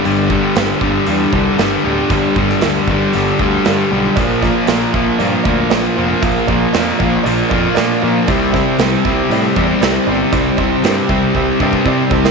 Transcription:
<<
  \new Staff \with { instrumentName = "Honky-tonk piano" } { \time 4/4 \key g \major \tempo 4 = 117 r1 | r1 | <f' bes' d''>8 <f' bes' d''>8 <f' bes' d''>8 <f' bes' e''>8 <f' bes' d''>8 <f' bes' d''>8 <f' bes' d''>8 <f' bes' c''>8 | <f' bes' e''>8 <f' bes' d''>8 <f' bes' d''>8 <f' bes' d''>8 <f' bes' d''>8 <f' bes' d''>8 <f' bes' d''>8 <f' bes' d''>8 |
<e' c'' d''>8 <e' c'' e''>8 <e' c'' e''>8 <e' c'' e''>8 <e' c'' d''>8 <e' c'' d''>8 <e' c'' d''>8 <e' c'' d''>8 | <e' c'' d''>8 <e' c'' d''>8 <e' c'' d''>8 <e' c'' e''>8 <e' c'' e''>8 <e' c'' d'' e''>8 <e' c'' d'' g''>8 <e' c'' d'' a''>8 | }
  \new Staff \with { instrumentName = "Overdriven electric guitar" } { \clef bass \time 4/4 \key g \major <g, d g>8 <g, d g>8 <g, d g>8 <g, d g>8 <g, d g>8 <g, d g>8 <g, d g>8 <g, d g>8 | <g, d g>8 <g, d g>8 <g, d g>8 <g, d g>8 <g, d g>8 <g, d g>8 <g, d g>8 <g, d g>8 | <bes, f bes>8 <bes, f bes>8 <bes, f bes>8 <bes, f bes>8 <bes, f bes>8 <bes, f bes>8 <bes, f bes>8 <bes, f bes>8 | <bes, f bes>8 <bes, f bes>8 <bes, f bes>8 <bes, f bes>8 <bes, f bes>8 <bes, f bes>8 <bes, f bes>8 <bes, f bes>8 |
<c g c'>8 <c g c'>8 <c g c'>8 <c g c'>8 <c g c'>8 <c g c'>8 <c g c'>8 <c g c'>8 | <c g c'>8 <c g c'>8 <c g c'>8 <c g c'>8 <c g c'>8 <c g c'>8 <c g c'>8 <c g c'>8 | }
  \new Staff \with { instrumentName = "Overdriven electric guitar" } { \clef bass \time 4/4 \key g \major <g, d g>8 <g, d g>8 <g, d g>8 <g, d g>8 <g, d g>8 <g, d g>8 <g, d g>8 <g, d g>8 | <g, d g>8 <g, d g>8 <g, d g>8 <g, d g>8 <g, d g>8 <g, d g>8 <g, d g>8 <g, d g>8 | <bes, f bes>8 <bes, f bes>8 <bes, f bes>8 <bes, f bes>8 <bes, f bes>8 <bes, f bes>8 <bes, f bes>8 <bes, f bes>8 | <bes, f bes>8 <bes, f bes>8 <bes, f bes>8 <bes, f bes>8 <bes, f bes>8 <bes, f bes>8 <bes, f bes>8 <bes, f bes>8 |
<c g c'>8 <c g c'>8 <c g c'>8 <c g c'>8 <c g c'>8 <c g c'>8 <c g c'>8 <c g c'>8 | <c g c'>8 <c g c'>8 <c g c'>8 <c g c'>8 <c g c'>8 <c g c'>8 <c g c'>8 <c g c'>8 | }
  \new Staff \with { instrumentName = "Picked electric bass" } { \clef bass \time 4/4 \key g \major g,,4 g,,8 g,,8 e,8 c,8 g,,8 d,,8 | g,,8 g,,8 d,8 g,,8 g,,8 d,8 g,8 b,,8 | bes,,4 bes,,8 bes,,8 g,8 d,8 bes,,8 f,,8 | bes,,8 bes,,8 f,8 bes,,8 bes,,8 f,8 bes,8 bes,8 |
c,4 c,8 c,8 a,8 e,8 c,8 g,,8 | c,8 c,8 g,8 c,8 c,8 g,8 c8 c,8 | }
  \new DrumStaff \with { instrumentName = "Drums" } \drummode { \time 4/4 hho8 bd8 <hho sn>8 bd8 hho8 bd8 <hho sn>4 | <hho bd>8 bd16 sn16 <hho sn>8 bd8 hho8 bd8 <hho sn>4 | <hho bd>8 <bd sn>8 <hho sn>8 bd8 hho8 bd8 <hho sn>4 | <hho bd>8 bd8 <hho sn>8 bd8 hho8 bd8 <hho sn>4 |
<hho bd>8 <bd sn>8 <hho sn>8 bd8 hho8 bd8 <hho sn>4 | <hho bd>8 bd8 <hho sn>8 bd8 bd8 bd16 bd16 bd8 bd16 sn16 | }
>>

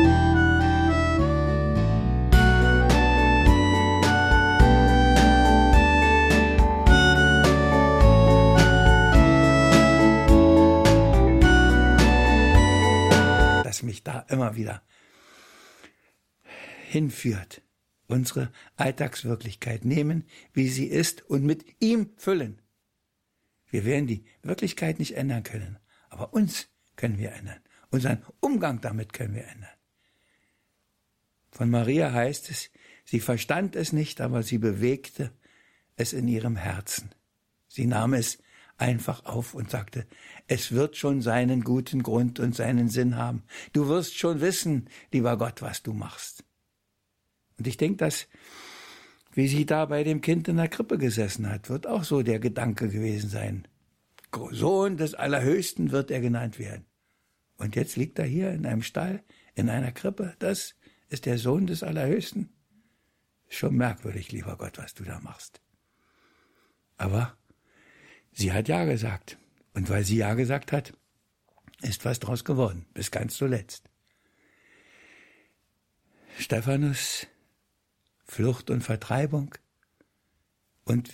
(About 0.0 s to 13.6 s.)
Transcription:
<<
  \new Staff \with { instrumentName = "Harmonica" } { \time 4/4 \key b \minor \tempo 4 = 106 g''8 fis''8 g''8 e''8 d''4. r8 | fis''8 fis''16. g''32 a''4 b''4 fis''4 | g''2 a''4. r8 | fis''8 fis''8 d''4 cis''4 fis''4 |
e''2 cis''4. r8 | fis''8 fis''8 a''4 b''4 fis''4 | }
  \new Staff \with { instrumentName = "String section" } { \time 4/4 \key b \minor r1 | r1 | r1 | r1 |
r1 | <a' b' fis'' b''>1 | }
  \new Staff \with { instrumentName = "Clean electric guitar" } { \time 4/4 \key b \minor r1 | fis8 b8 d'8 a'8 d'8 a'8 d'8 a'8 | b8 b8 d'8 a'8 d'8 a'8 d'8 a'8 | fis8 a4 a'8 cis'8 a'8 cis'8 a'8 |
e8 a8 cis'8 a'8 cis'8 a'8 cis'8 g'16 a'16 | fis8 b8 d'8 a'8 d'8 a'8 d'8 a'8 | }
  \new Staff \with { instrumentName = "Steel-string acoustic guitar" } { \time 4/4 \key b \minor <e, b, e g d' e'>4 <e, b, e g d' e'>8 <e g d' e'>8 <d a b fis'>8 <a b fis'>8 <d a b fis'>4 | <b, fis a d' fis'>4 <b, fis a d' fis'>8 <a d' fis'>8 <fis a d' fis'>8 <a d' fis'>8 <b, fis a d' fis'>4 | <b, g a d' g'>4 <b, g a d' g'>8 <a d' g'>8 <g a d' g'>8 <a d' g'>8 <b, g a d' g'>4 | <d fis a cis' fis'>4 <d fis a cis' fis'>8 <a cis' fis'>8 <fis a cis' fis'>8 <a cis' fis'>8 <d fis a cis' fis'>4 |
<cis e a cis' e'>4 <cis e a cis' e'>8 <a cis' e'>8 <e a cis' e'>8 <a cis' e'>8 <cis e a cis' e'>4 | <b, fis a d' fis'>4 <b, fis a d' fis'>8 <a d' fis'>8 <fis a d' fis'>8 <a d' fis'>8 <b, fis a d' fis'>4 | }
  \new Staff \with { instrumentName = "Fingered electric bass" } { \clef bass \time 4/4 \key b \minor e,,2 d,4 a,,8 b,,8 | b,,2 fis,2 | b,,2 d,2 | d,2 a,,2 |
cis,2 e,4 a,,8 b,,8 | b,,2 fis,2 | }
  \new DrumStaff \with { instrumentName = "Drums" } \drummode { \time 4/4 r4 r4 r4 r4 | <cymc bd>8 hh8 <hh sn>8 hh8 <hh bd>8 hh8 <hh sn>8 <hh bd>8 | <hh bd>8 hh8 <hh sn>8 hh8 <hh bd>8 hh8 <hh sn>8 <hh bd>8 | <hh bd>8 hh8 <hh sn>8 hh8 <hh bd>8 hh8 <hh sn>8 <hh bd>8 |
<hh bd>8 hh8 <hh sn>8 hh8 <hh bd>8 hh8 <hh sn>8 <hh bd>8 | <hh bd>8 hh8 <hh sn>8 hh8 <hh bd>8 hh8 <hh sn>8 <hh bd>8 | }
>>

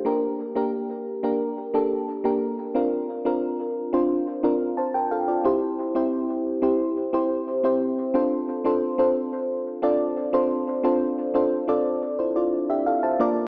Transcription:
\new Staff \with { instrumentName = "FM electric piano" } { \time 4/4 \key d \minor \tempo 4 = 89 << { r1 | r2. <c'' a''>16 <bes' g''>16 <a' f''>16 <f' d''>16~ | <f' d''>16 r2. r8. | r1 |
r2 <e' c''>16 <f' d''>8 <g' e''>16 <a' f''>16 <c'' a''>8 r16 | } \\ { <bes d' g' bes'>8 r16 <bes d' g' bes'>8. r16 <bes d' g' bes'>8 r16 <bes d' g' a'>8 r16 <bes d' g' bes'>8 r16 | <c' d' f' bes'>8 r16 <c' d' f' bes'>8. r16 <c' d' f' c''>8 r16 <c' d' f' bes'>8 r4 | <c' e' g' c''>8 r16 <c' e' g' c''>8. r16 <c' e' g' c''>8 r16 <c' e' g' c''>8 r16 <c' e' g' c''>8 r16 | <c' d' f' a' c''>8 r16 <c' d' f' a' c''>16 r16 <c' d' f' a' c''>4 r16 <c' d' f' a' d''>8 r16 <c' d' f' a' c''>8 r16 |
<c' d' f' a' c''>8 r16 <c' d' f' a' c''>16 r16 <c' d' f' a' d''>4 r4 r16 <bes d' f' bes' d''>8 | } >> }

